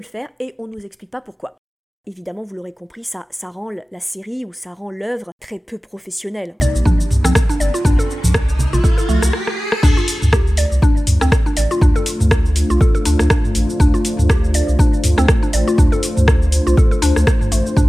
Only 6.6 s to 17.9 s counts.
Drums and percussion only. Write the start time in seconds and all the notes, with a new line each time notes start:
6.61 low conga, cabasa
6.76 cabasa
6.86 kick, high conga, cabasa
7.00 cabasa
7.11 mid tom, cabasa
7.24 cross-stick, high conga, cabasa
7.35 kick, cross-stick, cabasa
7.50 cabasa
7.61 cabasa
7.75 cabasa
7.85 kick, mid tom, cabasa
8.00 cabasa
8.10 cabasa
8.24 mid tom, high conga, cabasa
8.34 kick, cross-stick, cabasa
8.49 cabasa
8.59 low conga, cabasa
8.73 low conga, cabasa
8.84 kick, cabasa
8.98 cabasa
9.09 high conga, cabasa
9.22 cross-stick, cabasa
9.33 cross-stick
9.47 cross-stick
9.72 cross-stick
9.83 kick, mid tom, crash, cabasa
9.98 cabasa
10.08 open hi-hat, cabasa
10.22 mid tom, cabasa
10.33 kick, cross-stick, cabasa
10.47 cabasa
10.57 open hi-hat, cabasa
10.72 cabasa
10.82 kick, cabasa
10.97 cabasa
11.07 mid tom, open hi-hat, cabasa
11.21 cross-stick, cabasa
11.32 kick, cross-stick, cabasa
11.46 cabasa
11.57 open hi-hat, cabasa
11.71 cabasa
11.81 kick, mid tom, cabasa
11.96 cabasa
12.06 open hi-hat, cabasa
12.20 mid tom, cabasa
12.31 kick, cross-stick, cabasa
12.46 cabasa
12.56 open hi-hat, cabasa
12.70 cabasa
12.81 kick, cabasa
12.95 cabasa
13.05 open hi-hat, cabasa
13.19 cross-stick, cabasa
13.30 kick, cross-stick, cabasa
13.44 mid tom, cabasa
13.55 open hi-hat, cabasa
13.70 cabasa
13.80 kick, mid tom, cabasa
13.95 cabasa
14.05 open hi-hat, cabasa
14.19 mid tom, cabasa
14.29 kick, cross-stick, cabasa
14.44 cabasa
14.54 open hi-hat, cabasa
14.69 cabasa
14.79 kick, cabasa
14.94 cabasa
15.04 mid tom, open hi-hat, cabasa
15.18 cross-stick, cabasa
15.28 kick, cross-stick, cabasa
15.43 cabasa
15.53 open hi-hat, cabasa
15.68 cabasa
15.78 kick, mid tom, cabasa
15.93 cabasa
16.03 open hi-hat, cabasa
16.17 mid tom, cabasa
16.28 kick, cross-stick, cabasa
16.42 cabasa
16.52 open hi-hat, cabasa
16.67 cabasa
16.77 kick, cabasa
16.92 cabasa
17.02 open hi-hat, cabasa
17.16 cross-stick, cabasa
17.27 kick, cross-stick, cabasa
17.41 mid tom, cabasa
17.52 open hi-hat, cabasa
17.67 cabasa
17.77 kick, mid tom, cabasa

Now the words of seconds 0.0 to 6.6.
faire et on ne nous explique pas pourquoi. Évidemment, vous l'aurez compris, ça, rend la série ou ça rend l'œuvre très peu professionnelle